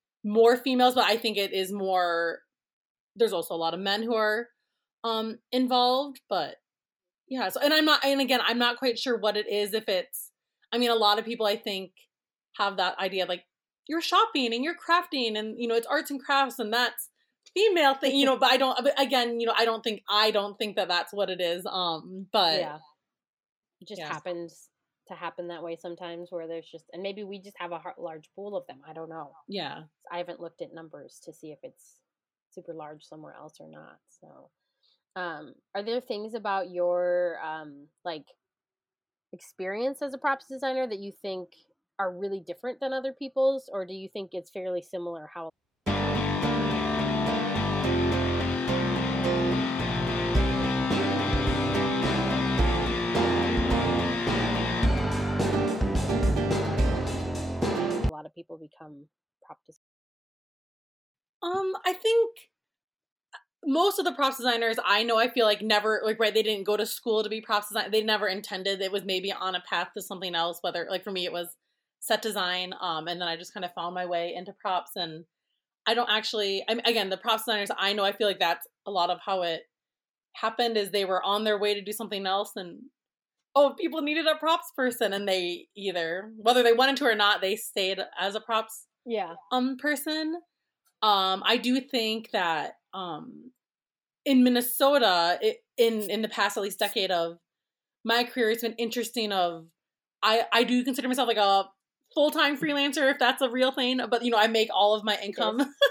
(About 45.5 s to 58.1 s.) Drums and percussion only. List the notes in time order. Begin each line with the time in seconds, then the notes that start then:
50.34 kick, open hi-hat
50.90 snare, open hi-hat
51.33 kick
51.47 kick, open hi-hat
52.04 snare, open hi-hat
52.59 kick, open hi-hat
53.15 snare, open hi-hat
53.57 kick
53.71 kick, open hi-hat
54.27 snare, open hi-hat
54.83 kick, crash
55.11 closed hi-hat
55.39 snare, closed hi-hat
55.67 closed hi-hat
55.81 kick
55.95 kick, closed hi-hat
56.23 kick, closed hi-hat
56.51 snare, closed hi-hat
56.79 kick, closed hi-hat
56.94 snare
57.07 closed hi-hat
57.35 closed hi-hat
57.62 snare, closed hi-hat
57.90 closed hi-hat
58.04 kick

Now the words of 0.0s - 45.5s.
more females, but I think it is more. There's also a lot of men who are um involved, but yeah. So, and I'm not. And again, I'm not quite sure what it is. If it's, I mean, a lot of people I think have that idea, like you're shopping and you're crafting and you know it's arts and crafts and that's female thing you know but i don't but again you know i don't think i don't think that that's what it is um but yeah, it just yeah. happens to happen that way sometimes, where there's just, and maybe we just have a large pool of them. I don't know. yeah I haven't looked at numbers to see if it's super large somewhere else or not. So, um, are there things about your um, like experience as a props designer that you think are really different than other people's, or do you think it's fairly similar how a